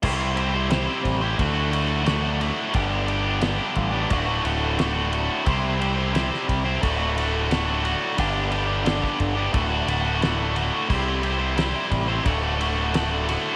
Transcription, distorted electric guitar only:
X:1
M:4/4
L:1/16
Q:1/4=88
K:Dmix
V:1 name="Distorted electric guitar"
[C,G,CEGc]2 [CEGc] [CEGc] [C,G,CEGc] [CEGc]2 [CEGc] [D,,A,,D,A,F] [D,A,F] [A,,D,A,F]2 [D,,A,,D,A,F] [D,A,F] [A,,D,A,F]2 | [G,,D,G,B,DG]2 [G,B,DG] [G,B,DG] [G,,D,G,B,DG] [G,B,DG]2 [G,B,DG] [D,,A,,D,A,F] [D,A,F] [A,,D,A,F]2 [D,,A,,D,A,F] [D,A,F] [A,,D,A,F]2 | [C,G,CEGc]2 [CEGc] [CEGc] [C,G,CEGc] [CEGc]2 [CEGc] [D,,A,,D,A,F] [D,A,F] [A,,D,A,F]2 [D,,A,,D,A,F] [D,A,F] [A,,D,A,F]2 | [G,,D,G,B,DG]2 [G,B,DG] [G,B,DG] [G,,D,G,B,DG] [G,B,DG]2 [G,B,DG] [D,,A,,D,A,F] [D,A,F] [A,,D,A,F]2 [D,,A,,D,A,F] [D,A,F] [A,,D,A,F]2 |
[C,G,CEGc]2 [CEGc] [CEGc] [C,G,CEGc] [CEGc]2 [CEGc] [D,,A,,D,A,F] [D,A,F] [A,,D,A,F]2 [D,,A,,D,A,F] [D,A,F] [A,,D,A,F]2 |]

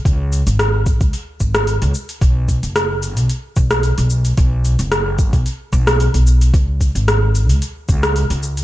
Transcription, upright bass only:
X:1
M:4/4
L:1/16
Q:"Swing 16ths" 1/4=111
K:C#phr
V:1 name="Upright bass" clef=bass
C,,3 G,,,4 C,, z2 G,,,3 C,, z2 | B,,,3 F,,,4 B,,, z2 B,,,3 B,,,3 | B,,,3 F,,,4 B,,, z2 B,,,3 B,,,3 | C,,3 G,,,4 C,, z2 C,,3 C,,3 |]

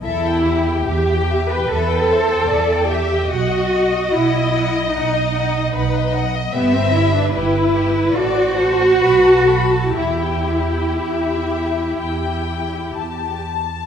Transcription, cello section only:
X:1
M:4/4
L:1/16
Q:1/4=73
K:Em
V:1 name="Cello section"
E4 G3 B A6 G2 | F4 E4 ^D6 z2 | B, C E D E4 F8 | E12 z4 |]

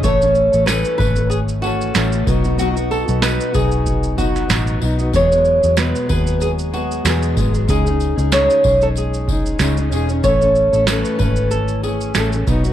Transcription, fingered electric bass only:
X:1
M:4/4
L:1/16
Q:"Swing 16ths" 1/4=94
K:Alyd
V:1 name="Fingered electric bass" clef=bass
A,,,3 A,,,2 z G,,,6 A,,,2 B,,,2- | B,,,3 B,,,2 z B,,,6 A,,,2 B,,,2 | E,,3 E,,2 z D,,6 E,,2 G,,,2 | C,,3 C,,2 z B,,,6 C,,2 E,,,2 |
A,,,3 A,,,2 z G,,,6 A,,,2 B,,,2 |]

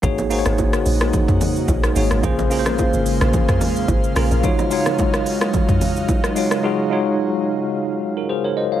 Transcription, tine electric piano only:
X:1
M:4/4
L:1/16
Q:"Swing 16ths" 1/4=109
K:Ebdor
V:1 name="Tine electric piano"
[B,EGAd]2 [B,EGAcd]6 z6 [B,EGAd]2 | [B,DFAc]2 [B,DFABc]6 z6 [B,DFAB]2 | [A,EFGd]2 [A,EFGd]6 z6 [A,EFGd]2 | [A,EFGA]2 [A,EFGd]6 z3 [GB] [Ac] [Bd] [ce] [df] |]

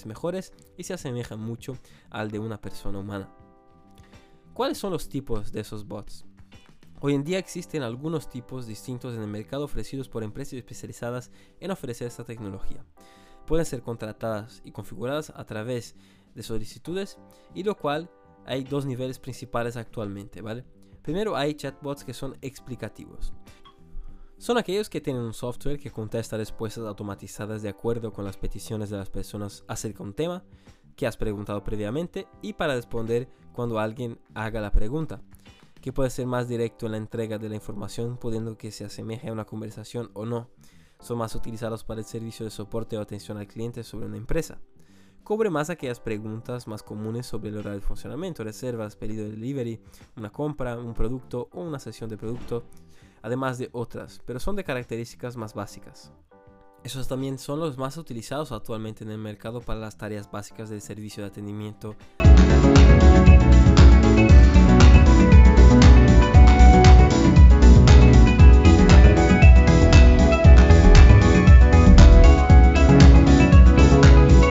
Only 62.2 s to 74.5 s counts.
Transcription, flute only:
X:1
M:4/4
L:1/16
Q:"Swing 16ths" 1/4=117
K:Bdor
V:1 name="Flute"
c12- c2 z2 | d2 c4 B2 A2 B2 d4 | f6 z8 z2 | z4 d2 f2 e8 |
d12 e2 f2- | f2 e3/2 d/2 c2 d2 c2 A2 B2 B2 |]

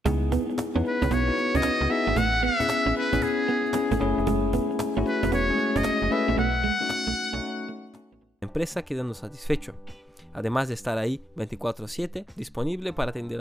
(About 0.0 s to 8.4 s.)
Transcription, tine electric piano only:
X:1
M:4/4
L:1/16
Q:"Swing 16ths" 1/4=114
K:C#m
V:1 name="Tine electric piano"
[B,DEG]3 z2 [B,DEB]3 z [B,DEF]3 z2 [B,DEG]2 | z3 [B,CEG]3 z [B,CEG]3 z2 [B,CEG]2 [A,CEG]2- | [A,CEG]4 z [A,CEF]3 z [G,A,CEG]3 z2 [A,CEB]2 | z3 [A,CDF]3 z [A,CDF]3 z2 [A,CDF]3 z |]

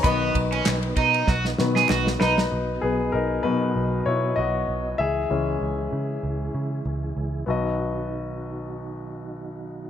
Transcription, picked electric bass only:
X:1
M:4/4
L:1/8
Q:"Swing 16ths" 1/4=97
K:B
V:1 name="Picked electric bass" clef=bass
B,,, B,,, B,,, B,, B,,, B,, B,,, B,,, | B,,, B,,, B,,, B,, B,,, B,, B,,, B,,, | C,, C,, C,, C, C,, C, C,, C,, | B,,,8 |]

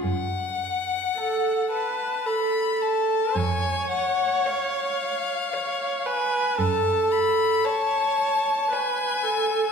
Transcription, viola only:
X:1
M:3/4
L:1/8
Q:1/4=56
K:F#m
V:1 name="Viola"
z2 A B A2 | c4 c B | A2 c2 B A |]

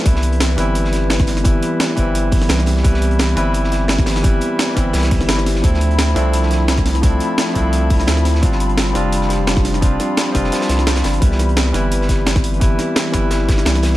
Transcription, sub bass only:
X:1
M:4/4
L:1/16
Q:"Swing 16ths" 1/4=172
K:Gmix
V:1 name="Sub bass" clef=bass
C,,6 G,,,8- G,,,2- | G,,,2 z4 G,,,6 C,,4- | C,,6 G,,,8- G,,,2- | G,,,2 z4 G,,,2 C,,3 G,,, G,,,4 |
D,,6 C,,8- C,,2- | C,,2 z4 C,,6 D,,4 | G,,,6 F,,,8- F,,,2- | F,,,2 z4 F,,,2 z2 C,,4 G,,,2 |
C,,6 G,,,8- G,,,2- | G,,,2 z4 G,,,6 C,,4 |]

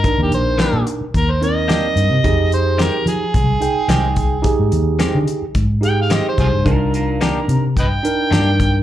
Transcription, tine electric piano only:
X:1
M:4/4
L:1/8
Q:"Swing 16ths" 1/4=109
K:Cm
V:1 name="Tine electric piano"
[DEB]4 z [CEB]3 | [EGA]4 z [EAg]3 | [EGA]4 z [EGA]3 | [DEB]4 z [DEB]3 |]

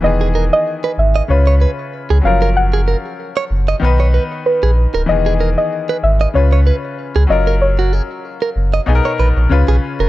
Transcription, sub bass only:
X:1
M:4/4
L:1/16
Q:"Swing 16ths" 1/4=95
K:F#
V:1 name="Sub bass" clef=bass
=E,,,4 z2 G,,,2 C,,3 z2 C,, F,,,2- | F,,,4 z2 F,,,2 B,,,3 z2 A,,,2 C,,, | =E,,,4 z2 G,,,2 C,,3 z2 C,, F,,,2- | F,,,4 z2 F,,,2 B,,, z A,,, A,,, C,, B,,, z E,,, |]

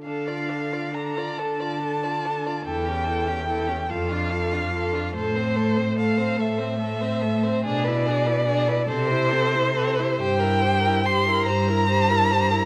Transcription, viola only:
X:1
M:6/8
L:1/16
Q:3/8=48
K:Dm
V:1 name="Viola"
D F D F D F D F D F D F | E ^C E C E C F D F D F D | A, C A, C A, C A, C A, C A, C | D E D E D E C E C E C E |
[K:Cmix] G E G E G E G E G E G E |]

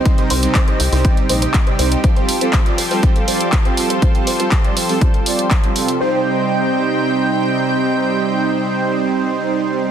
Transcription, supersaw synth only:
X:1
M:4/4
L:1/16
Q:1/4=121
K:Cdor
V:1 name="Supersaw synth"
[C,G,CEc] [C,G,CEB] z [C,G,CEc]2 [C,G,CEe] z [C,G,CEc] [C,G,CEd] [C,G,CEc] [C,G,CEe]2 z [C,G,CEd] [G,CEc]2 | [G,CFA] [G,CFG] z [G,CFA]2 [G,CFd] z [G,CFA] [G,CFc] [G,CFA] [G,CFd]2 z [G,CFc] [G,CFA]2 | [G,CFA] [G,CFG] z [G,CFA]2 [G,CFd] z [G,CFA] [G,CFc] [G,CFA] [G,CFd]2 z [G,CFc] [C,G,CFA]2 | [G,CEc]16- |
[G,CEc]16 |]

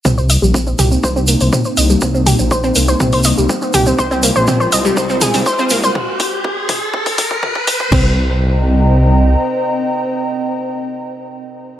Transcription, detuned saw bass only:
X:1
M:4/4
L:1/16
Q:1/4=122
K:Cm
V:1 name="Detuned saw bass" clef=bass
C,,3 B,,,3 C,, z C,,3 C,, z2 C,, z | C,,3 B,,,3 C,, z C,,3 C,, z2 C,, z | C,,3 B,,,3 C,, z C,,3 C,, z2 C,, z | z16 |
C,,12 z4 | z16 |]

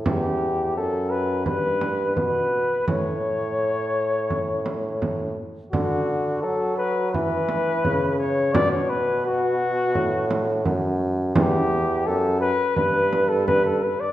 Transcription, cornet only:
X:1
M:4/4
L:1/16
Q:1/4=85
K:D
V:1 name="Cornet"
G4 A2 B2 B4 B4 | c12- c2 z2 | F4 A2 B2 B6 c2 | d c B2 F8- F2 z2 |
G4 A2 B2 B3 A B A B d |]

